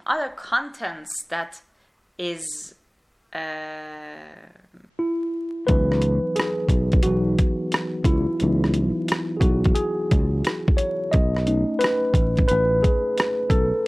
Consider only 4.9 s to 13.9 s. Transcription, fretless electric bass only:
5.70 6.18 C#2 loud
6.69 6.99 B1 medium
7.06 7.35 B1 medium
8.05 8.25 C#2 medium
8.42 8.90 C#2 loud
9.41 9.72 B1 medium
10.12 10.41 C#2 medium
11.14 11.63 B1 loud
12.14 12.45 A1 medium
12.51 12.80 A1 loud
13.50 13.70 B1 medium

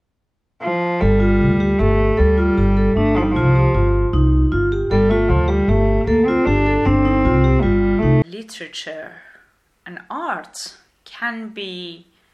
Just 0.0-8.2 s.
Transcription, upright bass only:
1.02 1.43 G1 medium
1.41 1.71 D2 medium
1.80 2.10 G1 medium
2.19 2.49 D2 medium
2.58 2.87 G1 medium
2.96 3.37 G1 medium
3.35 3.65 C2 medium
3.74 4.04 G1 medium
4.13 4.43 C2 medium
4.52 4.82 G1 medium
4.91 5.31 G1 medium
5.30 5.59 D2 medium
5.68 5.98 G1 medium
6.07 6.37 D2 medium
6.47 6.76 G1 medium
6.86 7.27 G1 medium
7.25 7.55 C2 medium
7.64 7.94 G1 medium
8.03 8.22 C2 medium

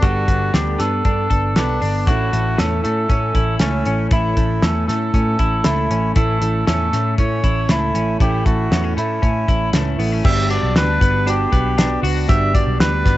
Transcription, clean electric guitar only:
0.00 2.07 G3 medium
0.00 0.27 B3 medium
0.00 0.52 D4 medium
0.00 1.30 A4 medium
0.28 0.78 B3 medium
0.53 1.04 D4 soft
0.79 1.55 B3 soft
1.05 1.80 D4 medium
1.30 2.07 A4 medium
1.56 2.12 B3 medium
1.81 2.12 D4 medium
2.07 4.10 A2 medium
2.07 3.34 E4 medium
2.33 2.83 A3 medium
2.58 3.08 C#4 soft
2.84 3.60 A3 medium
3.09 3.85 C#4 medium
3.35 4.11 E4 medium
3.61 4.36 A3 medium
3.87 4.61 C#4 medium
4.11 6.15 A2 medium
4.11 5.38 E4 medium
4.37 4.87 A3 medium
4.63 5.13 C#4 medium
4.88 5.64 A3 medium
5.14 5.89 C#4 medium
5.39 6.15 E4 medium
5.65 6.40 A3 medium
5.91 6.66 C#4 medium
6.16 8.19 A2 medium
6.16 7.43 E4 medium
6.42 6.92 A3 medium
6.67 7.17 C#4 medium
6.93 7.68 A3 soft
7.18 7.94 C#4 medium
7.44 8.20 E4 medium
7.69 8.44 A3 medium
7.95 8.71 C#4 medium
8.20 10.25 A2 medium
8.20 9.47 E4 medium
8.45 8.96 A3 medium
8.71 8.84 B3 medium
8.84 9.21 C#4 soft
8.97 9.72 A3 soft
9.22 9.99 C#4 medium
9.49 10.30 E4 medium
9.73 10.30 A3 medium
9.99 10.12 B3 medium
10.12 10.30 C#4 soft
10.25 12.28 G3 medium
10.50 11.25 D4 medium
11.01 11.52 B3 medium
11.27 11.77 D4 medium
11.52 13.05 B3 medium
11.78 12.53 D4 medium
12.03 13.17 F#4 medium
12.29 13.17 G3 medium
12.54 13.17 D4 medium
13.05 13.17 B3 medium

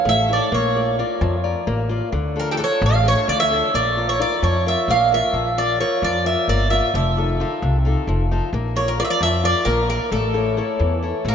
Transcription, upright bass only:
0.05 0.38 A1 medium
0.52 1.00 A#1 medium
1.21 1.53 F2 loud
1.67 1.99 A1 loud
2.12 2.61 D2 medium
2.82 3.14 A1 loud
3.28 3.60 D2 medium
3.74 4.22 A#1 medium
4.43 4.75 F2 loud
4.88 5.20 A#1 medium
5.33 5.81 A#1 medium
6.02 6.34 F2 medium
6.48 6.80 G1 medium
6.94 7.42 F1 medium
7.62 7.94 C2 loud
8.07 8.39 F1 medium
8.53 9.00 A#1 medium
9.21 9.53 F2 loud
9.66 9.98 A#1 medium
10.12 10.59 A1 medium
10.80 11.12 E2 medium
11.25 11.35 A1 medium

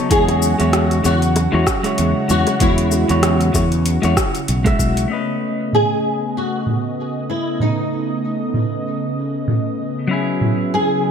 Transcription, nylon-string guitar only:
0.11 1.01 G#4 loud
1.05 1.95 F#4 loud
2.30 2.62 F#4 medium
2.61 4.44 E4 loud
5.75 6.32 G#4 medium
6.37 7.29 F#4 medium
7.30 7.62 E4 medium
7.62 9.76 D#4 medium
10.74 11.10 G#4 medium

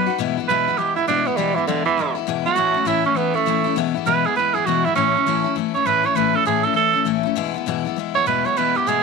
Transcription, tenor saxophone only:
0.00 0.17 B4 loud
0.48 0.79 B4 loud
0.78 0.95 G4 medium
0.96 1.07 E4 medium
1.08 1.28 D4 loud
1.27 1.38 B3 medium
1.37 1.56 G3 medium
1.55 1.66 E3 loud
1.67 1.85 D3 medium
1.86 2.15 E3 loud
2.46 2.89 F#4 loud
2.87 3.05 E4 loud
3.06 3.18 C#4 loud
3.17 3.37 B3 medium
3.35 3.75 A3 loud
4.06 4.27 B4 loud
4.26 4.36 G#4 medium
4.36 4.56 B4 medium
4.54 4.67 G#4 medium
4.66 4.86 F#4 medium
4.85 4.95 E4 loud
4.96 5.54 C#4 loud
5.75 5.88 C#5 medium
5.86 6.07 B4 loud
6.06 6.18 C#5 medium
6.16 6.37 B4 medium
6.35 6.46 A4 loud
6.47 6.66 G#4 loud
6.64 6.75 A4 medium
6.76 7.05 A4 loud
8.15 8.26 C#5 loud
8.27 8.47 B4 medium
8.46 8.59 C#5 loud
8.58 8.78 B4 medium
8.76 8.89 G4 loud
8.87 9.02 G#4 loud

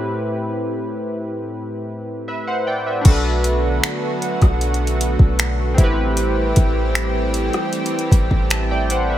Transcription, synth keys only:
0.00 2.60 A2 medium
0.00 2.61 C4 medium
0.00 2.63 E4 medium
0.00 2.64 G4 medium
0.00 2.26 B4 medium
2.28 2.46 B4 soft
2.28 2.46 E5 medium
2.47 2.66 C5 medium
2.47 2.66 F#5 medium
2.67 2.85 D5 medium
2.67 2.85 G5 medium
2.86 3.10 B4 medium
2.86 3.23 E5 medium
3.01 5.72 D4 medium
3.01 5.74 F#4 medium
3.08 5.75 A4 medium
3.08 5.77 B4 medium
5.74 8.84 C4 medium
5.74 8.85 E4 medium
5.81 8.87 G4 medium
5.81 8.11 B4 medium
8.51 8.70 E5 medium
8.51 8.70 A5 medium
8.71 8.89 D5 medium
8.71 8.89 G5 medium
8.91 9.09 C5 medium
8.91 9.09 F#5 medium
9.10 9.18 B4 medium
9.10 9.18 E5 medium

